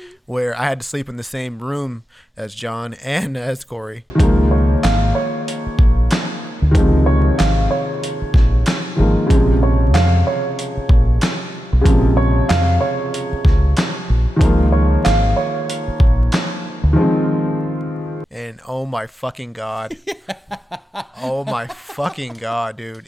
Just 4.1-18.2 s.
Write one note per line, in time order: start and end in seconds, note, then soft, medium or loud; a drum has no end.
4.15 6.69 D#3 medium
4.15 6.70 F3 medium
4.20 4.74 C#2 loud
4.20 6.71 G#3 medium
4.20 6.73 A#3 medium
4.20 kick loud
4.20 closed hi-hat medium
4.51 4.80 C#5 medium
4.83 5.11 G#1 loud
4.83 5.12 F5 medium
4.83 snare loud
4.83 clap medium
4.83 closed hi-hat medium
5.15 6.25 C#5 medium
5.48 closed hi-hat medium
5.66 muted fingered electric bass stroke soft
5.79 6.06 A#1 medium
5.79 kick loud
6.11 snare loud
6.11 clap medium
6.11 closed hi-hat medium
6.62 6.73 D2 medium
6.71 7.30 C#2 loud
6.71 8.93 D#3 medium
6.71 8.94 F3 medium
6.71 kick loud
6.71 closed hi-hat medium
6.77 8.97 C3 medium
6.77 8.95 G#3 medium
7.06 7.35 C#5 medium
7.38 7.67 G#1 medium
7.38 7.67 F5 medium
7.38 snare loud
7.38 clap medium
7.38 closed hi-hat medium
7.71 8.62 C#5 medium
8.04 closed hi-hat medium
8.22 muted fingered electric bass stroke soft
8.34 8.62 A#1 medium
8.34 kick loud
8.34 snare soft
8.66 snare loud
8.66 clap medium
8.66 closed hi-hat medium
8.96 9.14 G#1 medium
8.96 9.29 D#3 medium
8.96 9.28 F3 medium
8.96 9.30 G#3 medium
8.96 9.31 A#3 medium
9.26 11.80 C#3 medium
9.26 11.81 F3 medium
9.26 kick loud
9.31 9.95 A#1 loud
9.31 11.84 C3 medium
9.31 11.82 G#3 medium
9.31 closed hi-hat medium
9.63 9.91 C#5 medium
9.94 10.22 F2 medium
9.94 10.23 F5 medium
9.94 snare loud
9.94 clap medium
9.94 closed hi-hat medium
10.27 11.36 C#5 medium
10.59 closed hi-hat medium
10.77 muted fingered electric bass stroke soft
10.89 11.17 A#1 loud
10.89 kick loud
11.21 snare loud
11.21 clap medium
11.21 closed hi-hat medium
11.73 11.84 B1 medium
11.81 14.35 C#3 medium
11.81 14.36 F3 medium
11.86 12.40 A#1 loud
11.86 14.39 C3 medium
11.86 14.37 G#3 medium
11.86 kick loud
11.86 closed hi-hat medium
12.17 12.46 C#5 medium
12.49 12.77 F2 loud
12.49 12.78 F5 medium
12.49 snare loud
12.49 clap loud
12.49 closed hi-hat medium
12.81 13.73 C#5 medium
13.14 closed hi-hat medium
13.32 muted fingered electric bass stroke soft
13.45 13.72 C#2 medium
13.45 kick loud
13.45 snare soft
13.77 snare loud
13.77 clap medium
13.77 closed hi-hat medium
14.10 14.25 A#1 medium
14.37 16.90 D#3 medium
14.37 16.91 F3 medium
14.41 14.96 C#2 loud
14.41 16.93 G#3 medium
14.41 16.94 A#3 medium
14.41 kick loud
14.41 closed hi-hat loud
14.72 15.01 C#5 medium
15.04 15.33 G#1 loud
15.04 15.33 F5 medium
15.04 snare loud
15.04 clap medium
15.04 closed hi-hat medium
15.36 16.47 C#5 medium
15.70 closed hi-hat medium
15.88 muted fingered electric bass stroke soft
16.00 16.28 A#1 medium
16.00 kick loud
16.32 snare loud
16.32 clap medium
16.32 closed hi-hat medium
16.83 16.95 D2 medium
16.93 18.24 D#3 medium
16.93 18.24 F3 medium
16.98 18.24 G#3 medium
16.98 18.24 C4 medium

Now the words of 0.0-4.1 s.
where I had to sleep in the same room as John and as Corey.